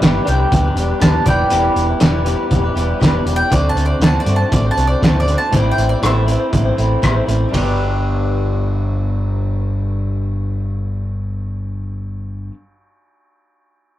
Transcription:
Already playing: mandolin E5
0.01 fingered electric bass G1, steel-string acoustic guitar G3 D4 G4 B4, clean electric guitar B3, snare, closed hi-hat
0.26 fingered electric bass C2, clean electric guitar G2 D3 B3, steel-string acoustic guitar G3 D4 G4 B4, mandolin G5, closed hi-hat
0.38 steel-string acoustic guitar D4 G4 B4
0.51 fingered electric bass D2, clean electric guitar G3 B3 D4 G4, kick, closed hi-hat
0.63 steel-string acoustic guitar D4 G4 B4
0.75 fingered electric bass E1, steel-string acoustic guitar G3 D4 G4 B4, clean electric guitar B3, closed hi-hat
0.87 steel-string acoustic guitar D4 G4 B4
1.00 fingered electric bass D#2, clean electric guitar G2 D3 B3, steel-string acoustic guitar G3 D4 G4 B4, mandolin A5, kick, snare, closed hi-hat
1.14 steel-string acoustic guitar D4 G4 B4
1.25 fingered electric bass E1, clean electric guitar E2 B2 E3 B3, steel-string acoustic guitar G3 E4 G4 B4, mandolin D5 G5, kick, closed hi-hat
1.49 fingered electric bass E1, clean electric guitar E2 B2 B3, steel-string acoustic guitar E3 G3 E4 G4 B4, closed hi-hat
1.75 fingered electric bass E1, clean electric guitar E3 G3 B3 G4, closed hi-hat
1.86 steel-string acoustic guitar E4 G4 B4
2.00 fingered electric bass E1, steel-string acoustic guitar E3 G3 E4 G4 B4, clean electric guitar B3, snare, closed hi-hat
2.25 clean electric guitar E2 B2 E3 B3, steel-string acoustic guitar G3 E4 G4 B4, closed hi-hat
2.49 fingered electric bass E1, clean electric guitar E3 G3 B3 G4, kick, closed hi-hat
2.63 steel-string acoustic guitar E4 G4 B4
2.75 fingered electric bass E1, clean electric guitar E3 B3, steel-string acoustic guitar G3 E4 G4 B4, closed hi-hat
2.87 steel-string acoustic guitar G4 B4
2.91 steel-string acoustic guitar E4
3.00 fingered electric bass E1, clean electric guitar E2 B2 B3, steel-string acoustic guitar E3 G3 E4 G4 B4, kick, snare, closed hi-hat
3.13 steel-string acoustic guitar E4 G4 B4
3.25 fingered electric bass E1, clean electric guitar E3 B3, steel-string acoustic guitar G3 E4 G4 B4, closed hi-hat
3.36 mandolin G5
3.50 fingered electric bass D2, steel-string acoustic guitar D3 A3 C4 F#4 C5, mandolin D5, kick, closed hi-hat
3.69 mandolin A5
3.75 fingered electric bass D2, clean electric guitar A3 C4 F#4, closed hi-hat
3.86 steel-string acoustic guitar C5, mandolin D5
3.90 steel-string acoustic guitar C4 F#4
4.00 fingered electric bass D2, steel-string acoustic guitar D3 A3 C4 F#4 C5, snare, closed hi-hat
4.04 mandolin A5
4.20 mandolin D5
4.26 fingered electric bass G2, clean electric guitar D3, steel-string acoustic guitar A3 C4 F#4 C5, closed hi-hat
4.36 steel-string acoustic guitar C5, mandolin A5
4.41 steel-string acoustic guitar C4 F#4
4.50 fingered electric bass A1, clean electric guitar D3 A3 C4 F#4, mandolin D5, kick, closed hi-hat
4.65 steel-string acoustic guitar C4 F#4 C5
4.71 mandolin A5
4.76 fingered electric bass C2, steel-string acoustic guitar A3 C4 F#4 C5, closed hi-hat
4.87 steel-string acoustic guitar C5, mandolin D5
4.92 steel-string acoustic guitar C4 F#4
5.03 fingered electric bass D2, steel-string acoustic guitar D3 A3 C4 F#4 C5, mandolin A5, kick, snare, closed hi-hat
5.16 steel-string acoustic guitar F#4 C5
5.20 steel-string acoustic guitar C4, mandolin D5
5.26 steel-string acoustic guitar A3 C4, clean electric guitar F#4, closed hi-hat
5.31 steel-string acoustic guitar F#4 C5
5.38 mandolin A5
5.53 fingered electric bass A1, steel-string acoustic guitar A2 E3 A3 C4 E4 C5, mandolin D5, kick, closed hi-hat
5.71 mandolin G5
5.76 fingered electric bass A1, clean electric guitar A3 C4 E4, closed hi-hat
5.89 steel-string acoustic guitar C4 E4 C5, mandolin D5
5.94 steel-string acoustic guitar A3
6.02 fingered electric bass A1, steel-string acoustic guitar A2 E3 A3 C4 E4 C5, mandolin E5, cross-stick, closed hi-hat
6.26 clean electric guitar A2 E3, steel-string acoustic guitar A3 C4 E4 C5, closed hi-hat
6.38 steel-string acoustic guitar A3 C4 E4 C5
6.51 fingered electric bass A1, clean electric guitar E3 A3 C4 E4, kick, closed hi-hat
6.64 steel-string acoustic guitar A3 C4 E4 C5
6.77 fingered electric bass A1, steel-string acoustic guitar A3 C4 E4 C5, closed hi-hat
7.02 fingered electric bass A1, steel-string acoustic guitar A2 E3 A3 C4 E4 C5, kick, cross-stick, closed hi-hat
7.14 steel-string acoustic guitar A3 C4 E4 C5
7.27 fingered electric bass A1, steel-string acoustic guitar A3 C4 E4 C5, closed hi-hat
7.49 clean electric guitar G2 D3, steel-string acoustic guitar G3
7.53 fingered electric bass G1, clean electric guitar G3 B3, steel-string acoustic guitar D4, kick, ride
7.58 steel-string acoustic guitar G4
7.63 steel-string acoustic guitar B4

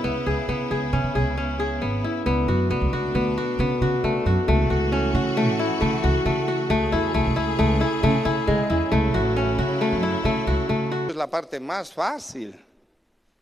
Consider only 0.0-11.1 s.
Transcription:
Already playing: string section C#3 B3 E4, kora E4 G#4
0.04 upright bass C#2, kora B3
0.26 upright bass C#2, kora G#4
0.48 upright bass C#3, kora B3
0.71 upright bass C#2, kora G#4
0.93 upright bass C#3, kora C#4
1.15 upright bass C#2, kora G#4
1.37 kora C#4
1.60 kora G#4
1.82 upright bass G#1, kora B3
2.04 kora E4
2.26 upright bass C#2, string section B2 A3 D4, kora B3
2.48 upright bass F#2, kora F#4
2.70 upright bass C#2, kora B3
2.81 upright bass C#2
2.93 upright bass C#2, kora F#4
3.15 upright bass D2, kora B3
3.38 kora F#4
3.59 upright bass C#3, kora B3
3.81 upright bass C#3, kora F#4
4.04 upright bass C#3, kora A3
4.26 upright bass F#2, kora F#4
4.47 upright bass C#2, string section E3 F#4, kora A3
4.70 upright bass C#2, kora F#4
4.92 kora C#4
5.14 upright bass C#3, kora F#4
5.37 kora A3
5.48 upright bass A2
5.59 kora E4
5.81 upright bass C#3, kora A3
6.04 upright bass C#2, kora F#4
6.25 upright bass C#3, kora A3
6.48 kora F#4
6.70 upright bass C#2, string section C#3 G#4, kora A3
6.92 upright bass E2, kora E4
7.14 upright bass C#2, kora A3
7.26 upright bass C#2
7.36 upright bass C#2, kora E4
7.59 upright bass C#2, kora A3
7.81 kora E4
8.03 upright bass C#3, kora A3
8.25 upright bass C#3, kora E4
8.47 upright bass C#3, kora G#3
8.70 upright bass E2, kora E4
8.91 upright bass C#2, string section F#3 E4, kora A3
9.14 upright bass A1, kora F#4
9.36 kora C#4
9.58 upright bass C#3, kora F#4
9.81 kora A3
9.92 upright bass F#2
10.03 kora E4
10.24 upright bass C#3, kora A3
10.47 upright bass C#2, kora F#4
10.69 upright bass C#3, kora A3
10.92 kora F#4

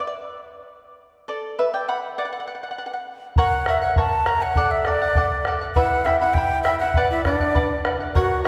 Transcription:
0.00 charango D5
0.07 charango D5
1.28 charango A4 D5
1.59 charango B4 E5
1.73 charango D5 G5
1.88 charango F#5 B5
2.18 charango D5 F#5
2.25 charango F#5
2.33 charango F#5
2.40 charango F#5
2.47 charango F#5
2.55 charango F#5
2.63 charango F#5
2.71 charango F#5
2.78 charango F#5
2.86 charango F#5
2.93 charango F#5
3.36 charango A#4 C#5 F#5, quena F#5, bombo low
3.66 charango A#4 C#5 F#5, quena E5, bombo rim
3.81 charango C#5 F#5, quena F#5
3.96 charango A#4 C#5 F#5, quena A5, bombo low
4.26 charango A#4 C#5 F#5, quena A#5, bombo rim
4.41 charango C#5 F#5, quena F#5
4.55 charango A4 D5 F#5, bombo low
4.71 quena E5
4.85 charango A4 D5 F#5, quena D5, bombo rim
5.02 charango D5 F#5
5.15 charango A4 D5 F#5, bombo low
5.45 charango A4 D5 F#5, bombo rim
5.61 charango D5 F#5
5.75 charango E4 B4 E5 B5, quena F#5, bombo low
6.05 charango E4 E5 G5 B5, quena E5, bombo rim
6.20 charango E4 E5 B5, quena F#5
6.34 charango E4 E5 G5 B5, quena G5, bombo low
6.63 charango E4 E5 G5, quena E5, bombo rim
6.67 charango B5
6.79 charango E4 E5 B5, quena F#5
6.94 charango B4 D5 F#5, bombo low
7.10 quena E4 E5
7.25 quena D4 D5, charango B4 D5 F#5, bombo rim, bombo low
7.40 charango D5 F#5, bombo low
7.55 charango B4 D5 F#5, bombo low
7.85 charango B4 D5 F#5, bombo rim
8.00 charango D5 F#5
8.15 quena F#4 F#5, charango A#4 C#5 F#5, bombo low
8.44 charango A#4, quena E5

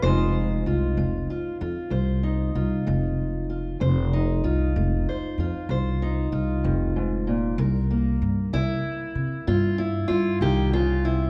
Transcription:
0.02 upright bass F1, steel-string acoustic guitar F2 G#3 D#4 C5
0.07 steel-string acoustic guitar F4
0.66 upright bass C2, steel-string acoustic guitar F4
0.97 upright bass F1, steel-string acoustic guitar G#3
1.30 steel-string acoustic guitar F4
1.61 upright bass F2, steel-string acoustic guitar F4
1.90 upright bass C2, steel-string acoustic guitar F2 C5
2.23 steel-string acoustic guitar D#4
2.55 upright bass C2, steel-string acoustic guitar F4
2.87 upright bass F1, steel-string acoustic guitar G#3
3.50 steel-string acoustic guitar F4
3.80 upright bass F1, steel-string acoustic guitar F2 C5
4.13 steel-string acoustic guitar D#4
4.44 upright bass C2, steel-string acoustic guitar F4
4.76 upright bass F1, steel-string acoustic guitar G#3
5.09 steel-string acoustic guitar C5
5.38 upright bass F2, steel-string acoustic guitar F4
5.69 upright bass C2, steel-string acoustic guitar F2 C5
6.02 steel-string acoustic guitar D#4
6.32 upright bass C2, steel-string acoustic guitar F4
6.64 upright bass F1, steel-string acoustic guitar G2
6.96 steel-string acoustic guitar G#2
7.27 steel-string acoustic guitar A#2
7.58 upright bass C2, steel-string acoustic guitar C3 A#4
7.91 steel-string acoustic guitar A#3
8.22 upright bass G2
8.53 upright bass C2, steel-string acoustic guitar G3 E4
9.15 upright bass C3
9.47 upright bass G2, steel-string acoustic guitar C3 F4
9.78 steel-string acoustic guitar E4
10.08 upright bass G2, steel-string acoustic guitar F4
10.41 upright bass C2, steel-string acoustic guitar D#3 G4
10.73 steel-string acoustic guitar C#3 F4
11.05 steel-string acoustic guitar C3 E4

